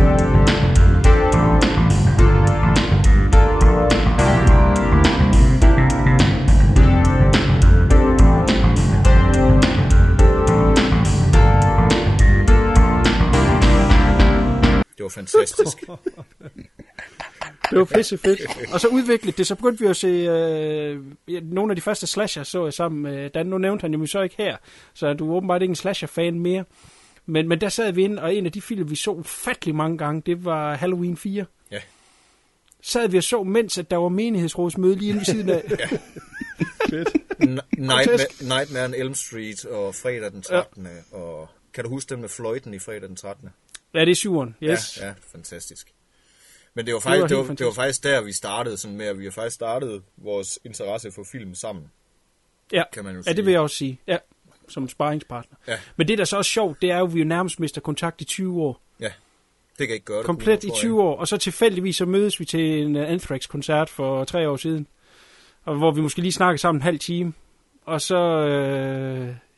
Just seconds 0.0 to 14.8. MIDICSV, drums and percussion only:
0, 0, Header, 1, 2, 480
1, 0, Start_track
1, 0, Key_signature, -1, "major"
1, 0, Tempo, 571429
1, 1839, Time_signature, 4, 2, 24, 8
1, 12454, End_track
2, 0, Start_track
2, 0, Title_t, "Drums"
2, 156, Note_on_c, 9, 42, 76
2, 240, Note_off_c, 9, 42, 0
2, 393, Note_on_c, 9, 42, 83
2, 399, Note_on_c, 9, 38, 119
2, 477, Note_off_c, 9, 42, 0
2, 483, Note_off_c, 9, 38, 0
2, 634, Note_on_c, 9, 42, 95
2, 638, Note_on_c, 9, 36, 94
2, 718, Note_off_c, 9, 42, 0
2, 722, Note_off_c, 9, 36, 0
2, 874, Note_on_c, 9, 42, 95
2, 877, Note_on_c, 9, 36, 116
2, 958, Note_off_c, 9, 42, 0
2, 961, Note_off_c, 9, 36, 0
2, 1112, Note_on_c, 9, 42, 87
2, 1196, Note_off_c, 9, 42, 0
2, 1356, Note_on_c, 9, 42, 82
2, 1365, Note_on_c, 9, 38, 110
2, 1440, Note_off_c, 9, 42, 0
2, 1449, Note_off_c, 9, 38, 0
2, 1597, Note_on_c, 9, 46, 68
2, 1681, Note_off_c, 9, 46, 0
2, 1836, Note_on_c, 9, 36, 127
2, 1837, Note_on_c, 9, 42, 78
2, 1920, Note_off_c, 9, 36, 0
2, 1921, Note_off_c, 9, 42, 0
2, 2076, Note_on_c, 9, 42, 77
2, 2160, Note_off_c, 9, 42, 0
2, 2316, Note_on_c, 9, 42, 88
2, 2322, Note_on_c, 9, 38, 123
2, 2400, Note_off_c, 9, 42, 0
2, 2406, Note_off_c, 9, 38, 0
2, 2554, Note_on_c, 9, 42, 96
2, 2557, Note_on_c, 9, 36, 109
2, 2638, Note_off_c, 9, 42, 0
2, 2641, Note_off_c, 9, 36, 0
2, 2795, Note_on_c, 9, 42, 92
2, 2796, Note_on_c, 9, 36, 111
2, 2879, Note_off_c, 9, 42, 0
2, 2880, Note_off_c, 9, 36, 0
2, 3031, Note_on_c, 9, 42, 83
2, 3033, Note_on_c, 9, 36, 102
2, 3115, Note_off_c, 9, 42, 0
2, 3117, Note_off_c, 9, 36, 0
2, 3277, Note_on_c, 9, 42, 87
2, 3285, Note_on_c, 9, 38, 109
2, 3361, Note_off_c, 9, 42, 0
2, 3369, Note_off_c, 9, 38, 0
2, 3518, Note_on_c, 9, 46, 73
2, 3602, Note_off_c, 9, 46, 0
2, 3756, Note_on_c, 9, 36, 124
2, 3756, Note_on_c, 9, 42, 74
2, 3840, Note_off_c, 9, 36, 0
2, 3840, Note_off_c, 9, 42, 0
2, 3997, Note_on_c, 9, 42, 87
2, 4081, Note_off_c, 9, 42, 0
2, 4234, Note_on_c, 9, 42, 82
2, 4240, Note_on_c, 9, 38, 123
2, 4318, Note_off_c, 9, 42, 0
2, 4324, Note_off_c, 9, 38, 0
2, 4476, Note_on_c, 9, 46, 94
2, 4478, Note_on_c, 9, 36, 103
2, 4560, Note_off_c, 9, 46, 0
2, 4562, Note_off_c, 9, 36, 0
2, 4718, Note_on_c, 9, 36, 113
2, 4718, Note_on_c, 9, 42, 89
2, 4802, Note_off_c, 9, 36, 0
2, 4802, Note_off_c, 9, 42, 0
2, 4956, Note_on_c, 9, 42, 95
2, 5040, Note_off_c, 9, 42, 0
2, 5199, Note_on_c, 9, 42, 90
2, 5208, Note_on_c, 9, 38, 115
2, 5283, Note_off_c, 9, 42, 0
2, 5292, Note_off_c, 9, 38, 0
2, 5440, Note_on_c, 9, 36, 97
2, 5443, Note_on_c, 9, 46, 72
2, 5524, Note_off_c, 9, 36, 0
2, 5527, Note_off_c, 9, 46, 0
2, 5679, Note_on_c, 9, 36, 118
2, 5681, Note_on_c, 9, 42, 81
2, 5763, Note_off_c, 9, 36, 0
2, 5765, Note_off_c, 9, 42, 0
2, 5920, Note_on_c, 9, 42, 81
2, 6004, Note_off_c, 9, 42, 0
2, 6158, Note_on_c, 9, 42, 85
2, 6164, Note_on_c, 9, 38, 121
2, 6242, Note_off_c, 9, 42, 0
2, 6248, Note_off_c, 9, 38, 0
2, 6399, Note_on_c, 9, 42, 85
2, 6400, Note_on_c, 9, 36, 105
2, 6483, Note_off_c, 9, 42, 0
2, 6484, Note_off_c, 9, 36, 0
2, 6640, Note_on_c, 9, 36, 99
2, 6641, Note_on_c, 9, 42, 86
2, 6724, Note_off_c, 9, 36, 0
2, 6725, Note_off_c, 9, 42, 0
2, 6876, Note_on_c, 9, 42, 92
2, 6877, Note_on_c, 9, 36, 112
2, 6960, Note_off_c, 9, 42, 0
2, 6961, Note_off_c, 9, 36, 0
2, 7120, Note_on_c, 9, 42, 89
2, 7128, Note_on_c, 9, 38, 104
2, 7204, Note_off_c, 9, 42, 0
2, 7212, Note_off_c, 9, 38, 0
2, 7362, Note_on_c, 9, 46, 67
2, 7446, Note_off_c, 9, 46, 0
2, 7600, Note_on_c, 9, 36, 127
2, 7600, Note_on_c, 9, 42, 91
2, 7684, Note_off_c, 9, 36, 0
2, 7684, Note_off_c, 9, 42, 0
2, 7842, Note_on_c, 9, 42, 86
2, 7926, Note_off_c, 9, 42, 0
2, 8082, Note_on_c, 9, 42, 87
2, 8088, Note_on_c, 9, 38, 125
2, 8166, Note_off_c, 9, 42, 0
2, 8172, Note_off_c, 9, 38, 0
2, 8320, Note_on_c, 9, 42, 96
2, 8321, Note_on_c, 9, 36, 99
2, 8404, Note_off_c, 9, 42, 0
2, 8405, Note_off_c, 9, 36, 0
2, 8560, Note_on_c, 9, 36, 114
2, 8560, Note_on_c, 9, 42, 91
2, 8644, Note_off_c, 9, 36, 0
2, 8644, Note_off_c, 9, 42, 0
2, 8798, Note_on_c, 9, 42, 89
2, 8882, Note_off_c, 9, 42, 0
2, 9038, Note_on_c, 9, 42, 89
2, 9047, Note_on_c, 9, 38, 117
2, 9122, Note_off_c, 9, 42, 0
2, 9131, Note_off_c, 9, 38, 0
2, 9281, Note_on_c, 9, 46, 71
2, 9365, Note_off_c, 9, 46, 0
2, 9519, Note_on_c, 9, 36, 115
2, 9520, Note_on_c, 9, 42, 90
2, 9603, Note_off_c, 9, 36, 0
2, 9604, Note_off_c, 9, 42, 0
2, 9759, Note_on_c, 9, 42, 81
2, 9843, Note_off_c, 9, 42, 0
2, 9997, Note_on_c, 9, 42, 91
2, 10003, Note_on_c, 9, 38, 116
2, 10081, Note_off_c, 9, 42, 0
2, 10087, Note_off_c, 9, 38, 0
2, 10239, Note_on_c, 9, 42, 92
2, 10240, Note_on_c, 9, 36, 102
2, 10323, Note_off_c, 9, 42, 0
2, 10324, Note_off_c, 9, 36, 0
2, 10480, Note_on_c, 9, 36, 100
2, 10480, Note_on_c, 9, 42, 88
2, 10564, Note_off_c, 9, 36, 0
2, 10564, Note_off_c, 9, 42, 0
2, 10714, Note_on_c, 9, 42, 89
2, 10717, Note_on_c, 9, 36, 103
2, 10798, Note_off_c, 9, 42, 0
2, 10801, Note_off_c, 9, 36, 0
2, 10958, Note_on_c, 9, 42, 81
2, 10966, Note_on_c, 9, 38, 109
2, 11042, Note_off_c, 9, 42, 0
2, 11050, Note_off_c, 9, 38, 0
2, 11200, Note_on_c, 9, 46, 75
2, 11284, Note_off_c, 9, 46, 0
2, 11438, Note_on_c, 9, 49, 85
2, 11439, Note_on_c, 9, 36, 112
2, 11444, Note_on_c, 9, 38, 113
2, 11522, Note_off_c, 9, 49, 0
2, 11523, Note_off_c, 9, 36, 0
2, 11528, Note_off_c, 9, 38, 0
2, 11680, Note_on_c, 9, 36, 122
2, 11686, Note_on_c, 9, 38, 116
2, 11764, Note_off_c, 9, 36, 0
2, 11770, Note_off_c, 9, 38, 0
2, 11920, Note_on_c, 9, 36, 126
2, 11925, Note_on_c, 9, 38, 113
2, 12004, Note_off_c, 9, 36, 0
2, 12009, Note_off_c, 9, 38, 0
2, 12287, Note_on_c, 9, 36, 122
2, 12293, Note_on_c, 9, 38, 121
2, 12371, Note_off_c, 9, 36, 0
2, 12377, Note_off_c, 9, 38, 0
2, 12454, End_track
0, 0, End_of_file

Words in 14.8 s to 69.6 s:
Det var fantastisk. Det var pisse fedt. Og så udviklede det, så begyndte vi at se øh, ja, nogle af de første slasher, så jeg sammen med Dan. Nu nævnte han jo så ikke her, så du er åbenbart ikke en slasher-fan mere. Men, men der sad vi ind, og en af de film, vi så ufattelig mange gange, det var Halloween 4. Ja. Sad vi og så, mens at der var menighedsrådsmøde lige inde ved siden af. N- Nightmare, Nightmare on Elm Street og fredag den 13. Ja. Og kan du huske den med fløjten i fredag den 13. ja, det er syveren. Yes. Ja, ja, fantastisk. Men det var, Det faktisk, var det, var, det, var, faktisk der, vi startede sådan med, at vi har faktisk startet vores interesse for film sammen. Ja, kan man jo ja sige. det vil jeg også sige. Ja, som sparringspartner. Ja. Men det, der så er sjovt, det er jo, at vi jo nærmest mister kontakt i 20 år. Ja, det kan ikke gøre det. Komplet i tror jeg. 20 år, og så tilfældigvis så mødes vi til en uh, Anthrax-koncert for tre år siden, og hvor vi måske lige snakker sammen en halv time, og så, øh,